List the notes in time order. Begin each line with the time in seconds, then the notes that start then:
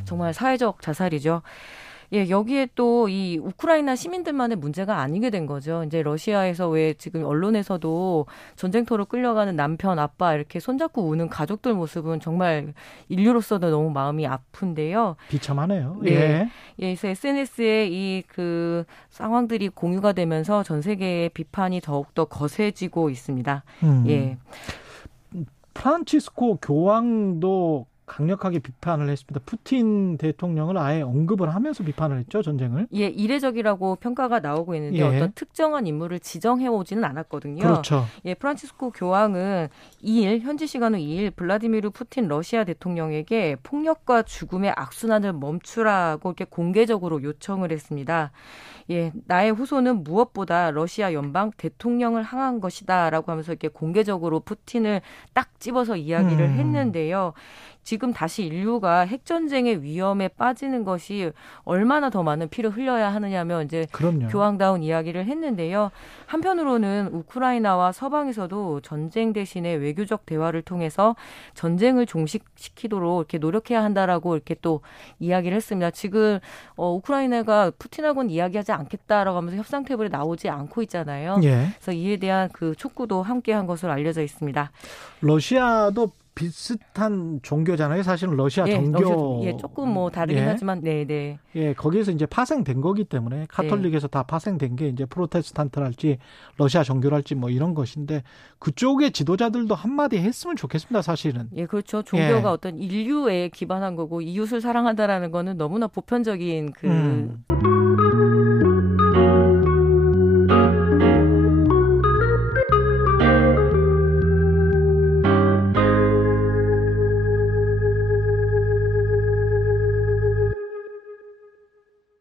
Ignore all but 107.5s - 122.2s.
107.61 G#2 F#4
107.98 G#4
108.12 A#2
108.61 F#2 D#4 F#4
108.99 G#4
109.12 F2 F#3 A#3 C#4 F#4
109.63 D#2 F#4
110.14 F#2
110.49 F#3 A#3 C#4 G#4
110.64 F2
110.92 D4
111.00 F#3 A#3 C#4 D#4
111.15 D#2
111.66 C2
111.70 F#4
112.04 G#4
112.17 A#1
112.21 A#4
112.52 A#1 C5
112.69 C2 G#4
113.07 G4
113.20 C#2 A#3 D#4 G4 C5
113.57 G#4
113.71 D#2 G4
114.22 E2
114.73 D#2
115.24 G2 D#3 C#4 E4 G4
115.75 G#1 G#3 C4 D#4 G#4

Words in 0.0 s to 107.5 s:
정말 사회적 자살이죠. 예, 여기에 또 이 우크라이나 시민들만의 문제가 아니게 된 거죠. 이제 러시아에서 왜 지금 언론에서도 전쟁터로 끌려가는 남편, 아빠 이렇게 손잡고 우는 가족들 모습은 정말 인류로서도 너무 마음이 아픈데요. 비참하네요. 네. 예. 예, 그래서 SNS에 이 그 상황들이 공유가 되면서 전 세계의 비판이 더욱더 거세지고 있습니다. 음. 예. 프란치스코 교황도 강력하게 비판을 했습니다. 푸틴 대통령을 아예 언급을 하면서 비판을 했죠, 전쟁을. 예, 이례적이라고 평가가 나오고 있는데 예. 어떤 특정한 인물을 지정해 오지는 않았거든요. 그렇죠. 예, 프란치스코 교황은 2일 현지 시간으로 2일 블라디미르 푸틴 러시아 대통령에게 폭력과 죽음의 악순환을 멈추라고 이렇게 공개적으로 요청을 했습니다. 예, 나의 후손은 무엇보다 러시아 연방 대통령을 향한 것이다라고 하면서 이렇게 공개적으로 푸틴을 딱 집어서 이야기를 음. 했는데요. 지금 다시 인류가 핵전쟁의 위험에 빠지는 것이 얼마나 더 많은 피를 흘려야 하느냐면 이제 그럼요. 교황다운 이야기를 했는데요. 한편으로는 우크라이나와 서방에서도 전쟁 대신에 외교적 대화를 통해서 전쟁을 종식시키도록 이렇게 노력해야 한다라고 이렇게 또 이야기를 했습니다. 지금 어 우크라이나가 푸틴하고는 이야기하지 않겠다라고 하면서 협상 테이블에 나오지 않고 있잖아요. 예. 그래서 이에 대한 그 촉구도 함께 한 것으로 알려져 있습니다. 러시아도 비슷한 종교잖아요. 사실은 러시아 예, 종교. 예, 조금 뭐 다르긴 예. 하지만, 네, 네. 예, 거기에서 이제 파생된 거기 때문에 카톨릭에서 네. 다 파생된 게 이제 프로테스탄트랄지 러시아 종교랄지 뭐 이런 것인데 그쪽의 지도자들도 한마디 했으면 좋겠습니다. 사실은. 예, 그렇죠. 종교가 예. 어떤 인류에 기반한 거고 이웃을 사랑한다라는 거는 너무나 보편적인 그 음.